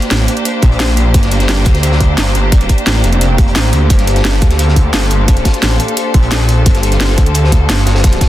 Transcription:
Already playing: A#3 D4 G4 C5 F5 A#5
0.02 closed hi-hat
0.11 A1, snare, closed hi-hat
0.28 closed hi-hat
0.37 closed hi-hat
0.45 closed hi-hat
0.62 A#1, kick, closed hi-hat
0.72 closed hi-hat
0.80 snare, closed hi-hat
0.97 closed hi-hat
1.14 G1, kick, closed hi-hat
1.23 snare, closed hi-hat
1.31 closed hi-hat
1.40 snare, closed hi-hat
1.48 snare, closed hi-hat
1.65 D2, kick, snare, closed hi-hat
1.75 snare, closed hi-hat
1.83 closed hi-hat
1.92 snare
2.00 kick, closed hi-hat
2.18 G1, snare, closed hi-hat
2.27 closed hi-hat
2.35 G1, closed hi-hat
2.52 kick, closed hi-hat
2.61 closed hi-hat
2.69 kick, closed hi-hat
2.78 closed hi-hat
2.86 A1, snare, closed hi-hat
3.04 F1, closed hi-hat
3.13 closed hi-hat
3.21 closed hi-hat
3.38 kick, closed hi-hat
3.48 closed hi-hat
3.55 A1, snare, closed hi-hat
3.73 D2, closed hi-hat
3.90 G1 A4, kick, closed hi-hat
3.98 snare, closed hi-hat
4.07 closed hi-hat
4.16 C6, snare, closed hi-hat
4.24 snare, closed hi-hat
4.41 D2, kick, snare, closed hi-hat
4.50 snare, closed hi-hat
4.59 closed hi-hat
4.68 snare
4.76 kick, closed hi-hat
4.93 G1, snare, closed hi-hat
5.02 closed hi-hat
5.10 G1, closed hi-hat
5.28 kick, closed hi-hat
5.37 closed hi-hat
5.45 kick, snare, closed hi-hat
5.54 closed hi-hat
5.62 A1, snare, closed hi-hat
5.80 closed hi-hat
5.88 closed hi-hat
5.97 closed hi-hat
6.14 A#1, kick, closed hi-hat
6.23 closed hi-hat
6.31 snare, closed hi-hat
6.49 closed hi-hat
6.66 G1, kick, closed hi-hat
6.75 snare, closed hi-hat
6.83 closed hi-hat
6.92 snare, closed hi-hat
7.00 snare, closed hi-hat
7.17 D2, kick, snare, closed hi-hat
7.26 closed hi-hat
7.34 closed hi-hat
7.44 snare
7.52 kick, closed hi-hat
7.70 G1, snare, closed hi-hat
7.78 closed hi-hat
7.86 G1, snare, closed hi-hat
7.95 snare, closed hi-hat
8.04 kick, snare, closed hi-hat
8.12 closed hi-hat
8.21 kick, snare, closed hi-hat

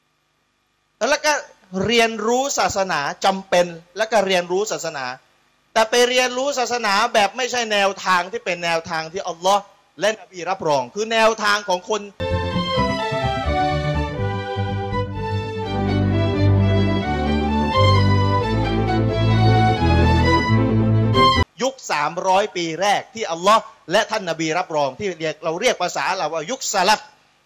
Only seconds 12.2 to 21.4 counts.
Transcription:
Already playing: A4 C5 A5
12.30 F1 F2
12.42 F2
12.53 F1 F2 C5 C6
12.66 F2
12.76 C2 C3 B4 E5 B5
12.89 C3
12.99 A4 A5
13.12 C3
13.23 C2 C3 G4 G5
13.36 C3
13.47 D2 D3 F#4 D5 F#5
13.59 D3
13.71 D2 D3
13.83 D3
13.94 D2 D3 A4 A5
14.07 D3
14.19 G1 G2 G4 B4 G5
14.32 G2
14.56 G2
14.68 G1 G2
14.81 G2
14.92 G1 G2 B4 B5
15.05 G2
15.16 G1 G2 A4 A5
15.29 G2
15.41 G1 G2
15.54 G2
15.64 G1 G2 G3 D4 G4 G5
15.77 B3 G4
15.88 G3 D4 F#4 F#5
16.00 B3 G4
16.11 G3 D4 E4 E5
16.23 B3 G4
16.34 G1 G2 G3 D4 D5
16.46 B3 G4
16.58 G3 D4 E4 E5
16.70 B3 G4
16.81 G3 D4
16.92 B3 G4
17.04 D2 A3 D4 F#4 F#5
17.15 C4 F#4
17.26 A3 D4 G4 G5
17.39 C4 F#4
17.50 A3 D4 A4 A5
17.62 C4 F#4
17.73 G1 G2 G3 D4 C5 C6
17.86 B3 G4
17.96 G3 D4 B4 B5
18.09 B3 G4
18.20 G3 D4
18.31 B3 G4
18.42 A1 A2 A3 E4 A4 A5
18.54 C4 A4
18.64 A3 E4 G4 G5
18.76 C4 A4
18.87 A3 E4 F#4 F#5
18.99 C4 A4
19.10 A1 A2 A3 E4 E5
19.22 C4 A4
19.32 A3 E4 F#4 F#5
19.45 C4 A4
19.56 A3 E4
19.68 C4 A4
19.78 E1 E2 B3 E4 G#4 G#5
19.91 D4 G#4
20.01 B3 E4 A4 A5
20.13 D4 G#4
20.24 B3 E4 B4 B5
20.35 D4 G#4
20.47 A1 A2 A3 E4
20.58 C4 A4
20.69 A3 E4
20.81 C4 A4
20.92 A3 E4
21.03 C4 A4
21.14 E1 E2 C4 G4 C5 C6
21.36 E1 E2 C4 G4 B4 B5

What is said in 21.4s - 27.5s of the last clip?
ยุคสามร้อยปีแรกที่อัลลอฮ์และท่านนบีรับรองที่เรียกเราเรียกภาษาเราว่ายุคสลับ